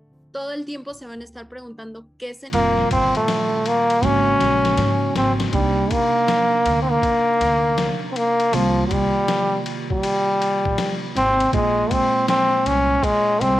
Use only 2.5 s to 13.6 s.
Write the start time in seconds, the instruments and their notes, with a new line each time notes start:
2.52 upright bass F1, tine electric piano A#2 D#3 G3 F4, trombone A#3, ride
2.77 snare
2.91 upright bass G1, trombone C4, kick, ride
3.15 trombone A3, ride
3.28 snare, hi-hat pedal, ride
3.66 trombone A#3, ride
3.90 ride
4.02 upright bass G#1, tine electric piano C#3 G#3 A#3 F#4, trombone C#4, kick, snare, ride
4.40 upright bass A#1, snare, ride
4.65 snare, ride
4.77 upright bass G#2, snare, hi-hat pedal, ride
5.15 upright bass G#1, trombone C4, snare, ride
5.40 snare, ride
5.52 upright bass C2, tine electric piano C3 A#3 D4 D#4, trombone G3, kick, ride
5.91 trombone A#3, kick, ride
6.28 snare, hi-hat pedal, ride
6.65 upright bass D2, ride
6.82 trombone C4
6.91 trombone A#3
7.02 kick, ride
7.41 upright bass D2, ride
7.78 snare, hi-hat pedal, ride
8.12 trombone C4
8.16 trombone A#3, ride
8.40 ride
8.52 upright bass C2, tine electric piano C3 D#3 A#3 F4, trombone F3, ride
8.87 trombone F#3, ride
8.91 upright bass C2, trombone G3, kick
9.28 snare, hi-hat pedal, ride
9.66 ride
9.90 trombone G3, kick
10.03 ride
10.42 ride
10.65 upright bass A#1, kick
10.78 snare, hi-hat pedal, ride
11.15 upright bass G#1, trombone C4, ride
11.40 ride
11.52 upright bass A#1, tine electric piano A#2 G#3 A#3 F4, trombone G#3, kick, ride
11.91 trombone C4, kick, ride
12.28 trombone C4, snare, hi-hat pedal, ride
12.65 upright bass C2, trombone C#4, ride
13.03 trombone G#3, kick, ride
13.40 upright bass C2, trombone C4, ride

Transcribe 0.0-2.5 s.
Todo el tiempo se van a estar preguntando qué se